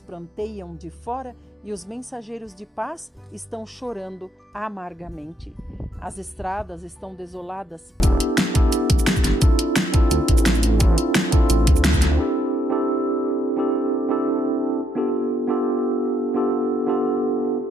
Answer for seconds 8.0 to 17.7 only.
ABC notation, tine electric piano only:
X:1
M:4/4
L:1/8
Q:1/4=173
K:Gmix
V:1 name="Tine electric piano"
[B,DEGA]3 [B,DEGA]4- [B,DEGA] | [CDEFA]3 [CDEFA]4- [CDEFA] | [CDEFA]3 [CDEFA]4- [CDEFA] | [CDEGA]3 [CDEGA]4- [CDEGA] |
[CDEGA]3 [CDEGA]4 z | [B,DFGA]3 [B,DFGA]4- [B,DFGA] | [B,DFGA]3 [B,DFGA]4 z |]